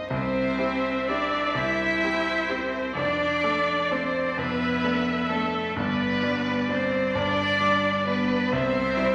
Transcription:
Already playing: grand piano C2 G2 C4 D#4
0.10 grand piano C2 C3, cello C4, violin C5, viola E5
0.58 grand piano C4 E4 G4
1.08 grand piano C4 E4 G4, cello D4, violin D5
1.55 grand piano C2 C3, cello E4, viola C5, violin E5
2.03 grand piano C4 E4 G4
2.49 grand piano C4 E4 G4, cello C4, violin C5
2.95 grand piano F1 F2, cello D4, violin D5, viola D5
3.43 grand piano A3 D4 A4
3.90 grand piano A3 D4 A4, cello C4, violin C5
4.37 grand piano F1 F2, cello B3, violin B4, viola E5
4.84 grand piano A3 D4 A4
5.29 grand piano A3 D4 A4, cello A3, violin A4
5.76 grand piano G1 G2, cello B3, violin B4, viola D5
6.22 grand piano G3 D4 D5
6.69 grand piano G3 D4 D5, cello C4, violin C5
7.14 grand piano G1 G2, cello D4, violin D5
7.61 grand piano G3 D4 D5
8.06 grand piano G3 D4 D5, cello B3, violin B4
8.52 grand piano C2 C3, cello C4, violin C5, viola E5
8.97 grand piano G3 E4 C5

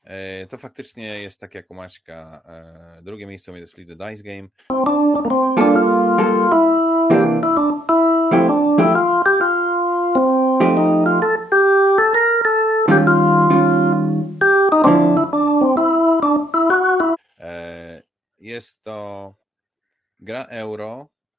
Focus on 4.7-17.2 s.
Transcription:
4.70 tonewheel organ C4
4.86 tonewheel organ D4
5.15 tonewheel organ D4
5.25 tonewheel organ A#3
5.30 tonewheel organ C4
5.57 hollow-body jazz guitar G3 A#3 F4 A4
5.61 tonewheel organ D4
5.76 tonewheel organ F4
6.18 hollow-body jazz guitar G3 A#3 F4 A4
6.52 tonewheel organ E4
7.10 hollow-body jazz guitar C3 E3 A#3 D4, tonewheel organ G4
7.43 tonewheel organ E4
7.57 tonewheel organ D4
7.89 tonewheel organ E4
8.31 hollow-body jazz guitar F3 A3 E4 G4, tonewheel organ C4
8.49 tonewheel organ D4
8.78 hollow-body jazz guitar F3 A3 E4 G4, tonewheel organ E4
8.95 tonewheel organ F4
9.26 tonewheel organ G4
9.41 tonewheel organ F4
10.15 tonewheel organ C4
10.60 hollow-body jazz guitar F3 A3 D#4 G4
10.77 tonewheel organ D#4
11.06 tonewheel organ F4
11.22 tonewheel organ A4
11.52 tonewheel organ G4
11.98 tonewheel organ A4
12.14 tonewheel organ A#4
12.45 tonewheel organ A4
12.88 hollow-body jazz guitar D#3 G3 C#4 F4, tonewheel organ G4
13.07 tonewheel organ F4
13.50 hollow-body jazz guitar D#3 G3 C#4 F4
14.41 tonewheel organ G4
14.72 tonewheel organ D#4
14.84 hollow-body jazz guitar D3 F3 C4 E4, tonewheel organ C4 D4
15.17 tonewheel organ E4
15.33 tonewheel organ D4
15.61 tonewheel organ C4
15.77 tonewheel organ E4
16.23 tonewheel organ D4
16.54 tonewheel organ E4
16.70 tonewheel organ F#4
17.00 tonewheel organ E4

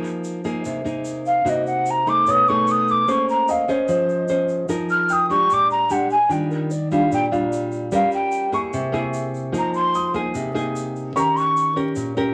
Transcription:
Already playing: nylon-string guitar F3 A#3 D#4 G#4, grand piano A#4
0.04 shaker
0.24 shaker
0.44 nylon-string guitar A#3 D#4 G#4, shaker
0.65 nylon-string guitar C3, shaker
0.84 nylon-string guitar A#3 D#4 G#4, shaker
1.05 shaker
1.26 flute F5, shaker
1.45 nylon-string guitar C3 A#3 D#4 F#4, shaker
1.49 flute D#5
1.66 flute F#5, shaker
1.86 shaker
1.90 flute A#5
2.06 nylon-string guitar A3 D#4 G#4, flute D6, shaker
2.27 nylon-string guitar B2, grand piano C#5, flute D#6, shaker
2.47 nylon-string guitar A3 D#4 G#4, flute C#6, shaker
2.67 flute D#6, shaker
2.88 flute D6, shaker
3.08 nylon-string guitar A#3 C#4 G#4 C5, flute C#6, shaker
3.29 flute A#5, shaker
3.48 grand piano D#5, flute F5, shaker
3.68 nylon-string guitar C#4 G#4 C5, flute C#5, shaker
3.88 nylon-string guitar F3, flute C5, shaker
4.09 shaker
4.28 nylon-string guitar C#4 G#4 C5, shaker
4.48 shaker
4.69 nylon-string guitar F3 D#4 G#4 A#4, shaker
4.89 flute F6, shaker
5.09 grand piano G5, flute D#6, shaker
5.30 nylon-string guitar G#3 D4 G4, flute C#6, shaker
5.50 nylon-string guitar A#2, flute D6, shaker
5.70 flute A#5, shaker
5.90 nylon-string guitar G#3 D4 G4, flute F#5, shaker
6.10 flute G#5, shaker
6.29 nylon-string guitar D#3 G3 D4 F4, flute G5, shaker
6.50 flute A#4, shaker
6.71 flute D5, shaker
6.91 nylon-string guitar G3 D4 F4, flute F5, shaker
7.12 nylon-string guitar A#2, flute G5, shaker
7.31 nylon-string guitar G3 D4 F4, grand piano F5, shaker
7.52 shaker
7.72 shaker
7.92 nylon-string guitar G3 C#4 F4 A#4, flute F5, shaker
8.11 flute G5, shaker
8.32 shaker
8.52 nylon-string guitar A#3 E4 G#4, grand piano C#6, shaker
8.73 nylon-string guitar C3, shaker
8.92 nylon-string guitar A#3 E4 G#4, shaker
9.13 shaker
9.34 shaker
9.52 nylon-string guitar F3 A#3 D#4 G#4, shaker
9.58 flute A#5
9.74 flute C6, shaker
9.95 grand piano D#6, shaker
10.14 nylon-string guitar A#3 D#4 G#4, shaker
10.35 nylon-string guitar C3, shaker
10.55 nylon-string guitar A#3 D#4 G#4, shaker
10.76 shaker
10.96 shaker
11.16 nylon-string guitar D#3 C#4 G4 A#4, flute A#5, grand piano C#6, shaker
11.37 flute C#6, shaker
11.57 shaker
11.76 nylon-string guitar C#4 G4 A#4, shaker
11.96 nylon-string guitar A#2, shaker
12.17 nylon-string guitar C#4 G4 A#4, shaker

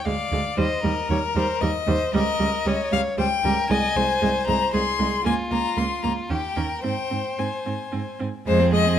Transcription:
0.06 cello D2, viola G#3, violin D5 F5
0.32 cello D2, viola G#3
0.57 cello D#2, viola G3, violin C5 D#5
0.83 cello D#2, viola G3, violin A#4
1.10 cello D#2, viola G3, violin C#5
1.36 cello D#2, viola G3, violin C5
1.62 cello D#2, viola G3, violin A#4 D#5
1.87 cello D#2, viola G3, violin C5
2.14 cello C#2, viola G3, violin A#4 D#5
2.40 cello C#2, viola G3
2.66 cello C#2, viola G3, violin C#5
2.92 cello C#2, viola G3, violin F5
3.18 cello C#2, viola G3, violin C5 G5
3.44 cello C#2, viola G3, violin A#4
3.70 cello C2, viola G#3, violin D#5 G#5
3.96 cello C2, viola G#3, violin C5
4.22 cello C2, viola G#3
4.47 cello C2, viola G#3, violin A#5
4.73 cello C2, viola G#3, violin G#4 C6
4.99 cello C2, viola G#3
5.25 cello C#2, viola A#3, violin F4 G#5
5.51 cello C#2, viola A#3, violin A#5
5.77 cello C#2, viola A#3, violin C6
6.03 cello C#2, viola A#3, violin A#5
6.30 cello D#2, viola C#4, violin G4 G5
6.56 cello D#2, viola C#4, violin A#4
6.84 cello G#2, viola C4, violin C5 G5
7.11 cello G#2, viola C4
7.39 cello G#2, viola C4, violin G#5
7.66 cello G#2, viola C4
7.92 cello G#2, viola C4
8.20 cello G#2, viola C4
8.47 cello F2, viola G#3, violin G#4 C5
8.60 viola C4
8.73 viola G#3, violin D#5
8.86 viola C4

